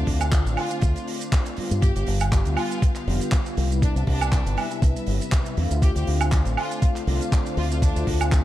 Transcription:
Already playing: D3 A3 C4 D4 F4 C5 F5
0.07 D2, kick, open hi-hat
0.21 closed hi-hat, high woodblock, shaker
0.32 kick, clap, closed hi-hat, shaker
0.46 A1, closed hi-hat, shaker
0.57 F4, open hi-hat, high woodblock
0.70 D3 A3 C4 F4, closed hi-hat, shaker
0.81 D2, kick, closed hi-hat, shaker
0.96 closed hi-hat, shaker
1.07 open hi-hat
1.21 closed hi-hat, shaker
1.32 kick, clap, closed hi-hat, shaker
1.46 closed hi-hat, shaker
1.57 D3 G3 B3 F4, muted fingered electric bass stroke, open hi-hat
1.71 G2, closed hi-hat, shaker
1.82 B3 G4 F5, kick, closed hi-hat, shaker
1.96 G1 G4, closed hi-hat, shaker
2.07 G1, open hi-hat
2.20 closed hi-hat, high woodblock, shaker
2.32 kick, clap, closed hi-hat, shaker
2.45 D2, closed hi-hat, shaker
2.57 F4, open hi-hat, high woodblock
2.71 closed hi-hat, shaker
2.82 kick, closed hi-hat, shaker
2.95 clap, closed hi-hat, shaker
3.06 F1 D3 G3 B3 F4, open hi-hat
3.21 closed hi-hat, shaker
3.32 kick, clap, closed hi-hat, shaker
3.46 closed hi-hat, shaker
3.57 C2, open hi-hat
3.70 C3 G3 B3 E4, closed hi-hat, shaker
3.82 D4 B4 E5, kick, closed hi-hat, shaker
3.96 C2 D4, closed hi-hat, shaker
4.07 C2 D4, kick, open hi-hat
4.21 closed hi-hat, high woodblock, shaker
4.32 kick, clap, closed hi-hat, shaker
4.46 G1, closed hi-hat, shaker
4.57 open hi-hat, high woodblock
4.70 C3 G3 B3 E4, closed hi-hat, shaker
4.82 C2, kick, closed hi-hat, shaker
4.96 closed hi-hat, shaker
5.07 G1, open hi-hat
5.21 closed hi-hat, shaker
5.32 kick, clap, closed hi-hat, shaker
5.46 closed hi-hat, shaker
5.57 E2 D3 A3 C4 F4, open hi-hat
5.71 D2, closed hi-hat, shaker
5.82 D4 G4 C5 F5, kick, closed hi-hat, shaker
5.96 D2 G4, closed hi-hat, shaker
6.07 D2, open hi-hat
6.21 closed hi-hat, high woodblock, shaker
6.31 kick, clap, closed hi-hat, shaker
6.45 A1, closed hi-hat, shaker
6.57 F4, open hi-hat, high woodblock
6.71 closed hi-hat, shaker
6.82 kick, closed hi-hat, shaker
6.96 clap, closed hi-hat, shaker
7.06 C2 D3 A3 C4 F4, open hi-hat
7.21 closed hi-hat, shaker
7.32 kick, clap, closed hi-hat, shaker
7.46 closed hi-hat, shaker
7.57 D2 F4, open hi-hat
7.70 D3 A3 C4 F4, closed hi-hat, shaker
7.81 D4, kick, closed hi-hat, shaker
7.96 D2, closed hi-hat, shaker
8.07 D2, kick, open hi-hat
8.21 closed hi-hat, high woodblock, shaker
8.32 kick, clap, closed hi-hat, shaker

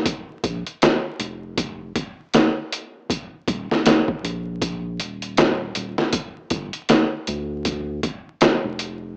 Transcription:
0.06 kick, closed hi-hat
0.44 A#1, kick, closed hi-hat
0.66 closed hi-hat
0.82 snare, closed hi-hat
1.19 F1, closed hi-hat
1.58 kick, closed hi-hat
1.96 kick, closed hi-hat
2.34 snare, closed hi-hat
2.72 closed hi-hat
3.10 kick, closed hi-hat
3.48 D#1, kick, closed hi-hat
3.71 snare
3.86 snare, closed hi-hat
4.08 kick
4.24 A#1, closed hi-hat
4.62 kick, closed hi-hat
4.99 D#1, closed hi-hat
5.22 closed hi-hat
5.37 snare, closed hi-hat
5.75 D#1, closed hi-hat
5.98 snare
6.13 kick, closed hi-hat
6.50 G1, kick, closed hi-hat
6.73 closed hi-hat
6.89 snare, closed hi-hat
7.27 D2, closed hi-hat
7.65 kick, closed hi-hat
8.03 kick, closed hi-hat
8.41 snare, closed hi-hat
8.64 F1
8.79 closed hi-hat

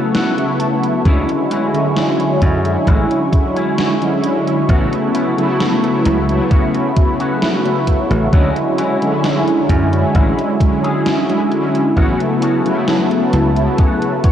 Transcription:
Already playing: C#3 F#3 A3 B3 C#4 E4 F#4 B4 E5 A5 C#6
0.14 F#5, snare, closed hi-hat
0.37 C#3 F#3 A3 B3 E4, closed hi-hat
0.60 A5, closed hi-hat
0.83 closed hi-hat
1.04 D2 D3 F#3 G#3 C#4 E4 F#4 E5 G#5, kick, closed hi-hat
1.29 closed hi-hat
1.50 G#3 C#4 E4 F#4, closed hi-hat
1.73 D3 F#3 G#3 C#4 E4, closed hi-hat
1.97 snare, closed hi-hat
2.20 muted clean electric guitar stroke, closed hi-hat
2.42 F#2, kick, closed hi-hat
2.64 D3 F#3 G#3 C#4 E4, closed hi-hat
2.87 A1 G#3 C#4 E4 F#4, kick, closed hi-hat
3.11 closed hi-hat
3.31 D3 F#3 G#3 C#4 E4, kick, closed hi-hat
3.55 G#3 C#4 E4 G#4, closed hi-hat
3.78 snare, closed hi-hat
4.01 D3 F#3 G#3 C#4 E4, closed hi-hat
4.24 closed hi-hat
4.47 closed hi-hat
4.68 A1 C#3 F#3 A3 B3 C#4 E4 F#4 B4 A5, kick, closed hi-hat
4.93 closed hi-hat
5.14 B3 C#4 E4, closed hi-hat
5.37 C#3 F#3 A3 B3 E4, closed hi-hat
5.60 snare, closed hi-hat
5.82 muted clean electric guitar stroke, closed hi-hat
6.05 C#2, closed hi-hat
6.28 C#3 F#3 A3 B3 E4, closed hi-hat
6.50 B3 C#4 F#4 B5, kick, closed hi-hat
6.74 closed hi-hat
6.95 C#3 F#3 A3 B3 E4, kick, closed hi-hat
7.19 B3 C#4 F#4, closed hi-hat
7.42 snare, closed hi-hat
7.64 C#3 F#3 A3 B3 E4, closed hi-hat
7.87 kick, closed hi-hat
8.10 A1, closed hi-hat
8.32 D2 D3 F#3 G#3 C#4 E4 F#4 E5 G#5, kick, closed hi-hat
8.56 closed hi-hat
8.78 G#3 C#4 E4 F#4, closed hi-hat
9.01 D3 F#3 G#3 C#4 E4, closed hi-hat
9.24 snare, closed hi-hat
9.47 muted clean electric guitar stroke, closed hi-hat
9.69 F#2, kick, closed hi-hat
9.92 D3 F#3 G#3 C#4 E4, closed hi-hat
10.14 A1 G#3 C#4 E4 F#4, kick, closed hi-hat
10.39 closed hi-hat
10.59 D3 F#3 G#3 C#4 E4, kick, closed hi-hat
10.83 G#3 C#4 E4 G#4, closed hi-hat
11.06 snare, closed hi-hat
11.28 D3 F#3 G#3 C#4 E4, closed hi-hat
11.52 closed hi-hat
11.75 closed hi-hat
11.96 A1 C#3 F#3 A3 B3 C#4 E4 F#4 B4 A5, kick, closed hi-hat
12.20 closed hi-hat
12.42 B3 C#4 F#4, closed hi-hat
12.65 C#3 F#3 A3 B3 E4, closed hi-hat
12.88 snare, closed hi-hat
13.11 muted clean electric guitar stroke, closed hi-hat
13.33 C#2, closed hi-hat
13.55 C#3 F#3 A3 B3 E4, closed hi-hat
13.78 B3 C#4 F#4, kick, closed hi-hat
14.02 closed hi-hat
14.23 C#3 F#3 A3 B3 E4 C#5, kick, closed hi-hat

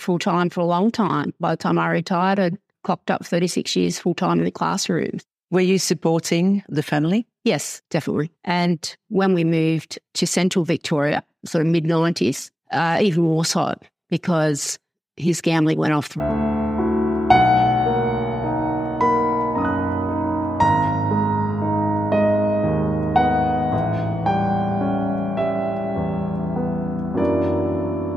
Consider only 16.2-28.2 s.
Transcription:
Already playing: D2 E5
16.29 A3
16.78 E4 F#4
17.30 B1 F#5
17.86 A#3
18.44 D#4
19.01 A#3 B5
19.55 F#2 A#5 D#6
19.62 D#6 F#6
20.09 D#4
20.60 G#1 A#5
21.11 G#3
21.62 D#4
22.12 G#3 D#5
22.64 D#2
23.16 B3 F#5
23.72 A1
24.26 G3 G5
24.81 C#4
25.37 G3 E5
25.96 E2
26.56 B3
27.14 F#2 F#3 A#3 D4 E4 D5

